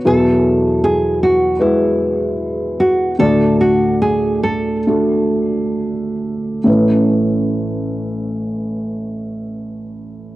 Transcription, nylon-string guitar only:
X:1
M:4/4
L:1/8
Q:1/4=70
K:A
V:1 name="Nylon-string guitar"
A2 G F E2 z F | A F G A3 z2 | z8 |]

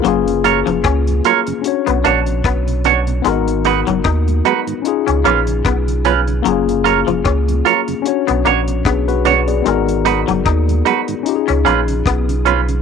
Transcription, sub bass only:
X:1
M:4/4
L:1/16
Q:"Swing 16ths" 1/4=75
K:F#
V:1 name="Sub bass" clef=bass
F,,,3 E,,, C,,2 z3 B,,, A,,,2 B,,,4 | G,,,3 F,,, D,,2 z3 C,, A,,,2 B,,,4 | F,,,3 E,,, C,,2 z3 B,,, A,,,2 B,,,4 | G,,,3 F,,, D,,2 z3 C,, A,,,2 B,,,4 |]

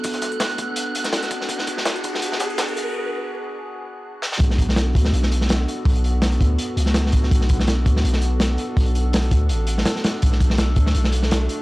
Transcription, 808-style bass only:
X:1
M:4/4
L:1/8
Q:"Swing 16ths" 1/4=165
K:Bdor
V:1 name="808-style bass" clef=bass
z8 | z8 | z8 | B,,,3 D,, B,,,3 z |
B,,,3 D,, z C,,3 | B,,,3 D,, B,,,3 z | B,,,3 D,, A,,,2 z2 | B,,,3 D,, B,,,3 z |]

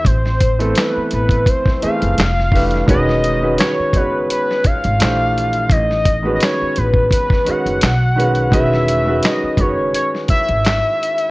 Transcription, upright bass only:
X:1
M:4/4
L:1/16
Q:"Swing 16ths" 1/4=85
K:E
V:1 name="Upright bass" clef=bass
A,,,4 z2 A,,,2 z3 F,,, =F,,,4 | E,,,4 z2 F,,,2 z3 G,,, ^A,,,4 | A,,,4 z2 A,,,2 z3 F,,, B,,,4 | E,,,4 z2 F,,,2 z3 G,,,2 z3 |]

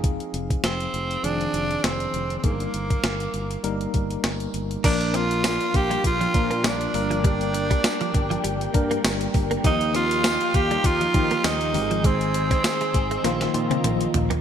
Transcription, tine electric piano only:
X:1
M:4/4
L:1/8
Q:"Swing 16ths" 1/4=100
K:Bbmix
V:1 name="Tine electric piano"
[F,CEA]2 z2 [E,F,CA]3 z | [G,B,EAB]3 z [G,B,EB]3 z | [F,B,DB]3 z2 [F,B,DB]2 [G,B,DB]- | [G,B,DB]2 z3 [G,B,DB]2 z |
[F,B,EG]3 z2 [F,B,EG]2 [E,A,CGA]- | [E,A,CGA]2 z2 [E,F,B,F] [E,F,B,F]2 z |]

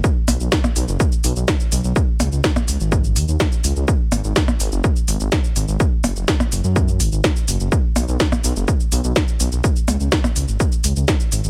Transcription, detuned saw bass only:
X:1
M:4/4
L:1/16
Q:1/4=125
K:B
V:1 name="Detuned saw bass" clef=bass
z2 B,,, B,,, z2 B,,, F,,, z2 B,,, B,,, z2 B,,, B,,, | z2 C,, C,, z2 C,, G,,,3 D,, D,, z2 C,, C,, | z2 G,,, G,,, z2 G,,, F,,, z2 G,,, G,,, z2 G,,, G,,, | z2 F,,, F,,, z2 F,,, F,,3 G,,, G,,, z2 F,,, F,,, |
z2 B,,, B,,, z2 B,,, F,,, z2 B,,, B,,, z2 B,,, B,,, | z2 C,, C,, z2 C,, G,,, z2 C,, C,, z2 G,,, G,,, |]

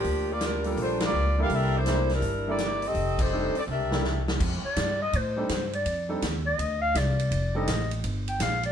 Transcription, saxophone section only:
X:1
M:4/4
L:1/8
Q:"Swing" 1/4=165
K:F
V:1 name="Saxophone section"
[F,B,DG] [B,FGd] [G,DFB]2 [A,DFc] [B,FGd]2 [DGBf] | [DGBe] [B,EGc]2 [G,DEB]2 [B,EGd]2 [CGA_e]- | [CGA_e] [A,_EGc]2 [CGAd] [DGB=e]3 z | z8 |
z8 | z8 |]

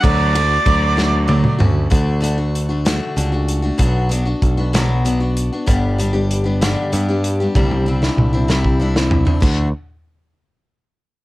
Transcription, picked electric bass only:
X:1
M:6/8
L:1/8
Q:3/8=64
K:D
V:1 name="Picked electric bass" clef=bass
D,,2 D,,3 D,, | D,,4 C,,2 | B,,,2 B,,,4 | G,,,4 G,,2 |
=C,,2 C,,4 | D,, z4 z |]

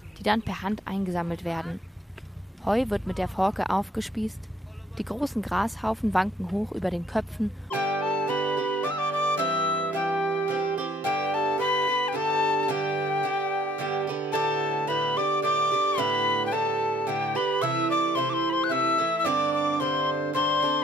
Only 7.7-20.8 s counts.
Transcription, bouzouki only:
X:1
M:3/4
L:1/8
Q:"Swing" 1/4=109
K:G
V:1 name="Bouzouki"
[G,,D,B,G]2 [G,,D,B,G] [D,B,G] [G,,D,B,G]2 | [G,,E,CG]2 [G,,E,CG]2 [G,,E,CG] [E,CG] | [G,,D,B,G]2 [G,,D,B,G] [D,B,G] [G,,D,B,G]2 | [G,,D,B,G]2 [G,,D,B,G]2 [G,,D,B,G] [D,B,G] |
[A,,D,B,G]2 [A,,D,B,G] [D,B,G] [A,,D,B,G] [D,B,G] | [A,,D,B,G]2 [A,,D,B,G]2 [A,,D,B,G] [D,B,G] | [C,E,A,E]2 [C,E,A,E]2 [C,E,A,E] [E,A,E] | [G,,D,CD]2 [G,,D,CD]2 [G,,D,CD] [D,CD] |]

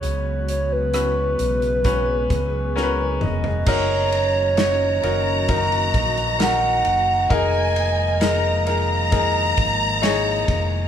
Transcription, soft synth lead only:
X:1
M:4/4
L:1/16
Q:1/4=66
K:F#
V:1 name="Soft synth lead"
c2 c B8- B3 d2 | c8 d4 f4 | d6- d d4 z3 d2 |]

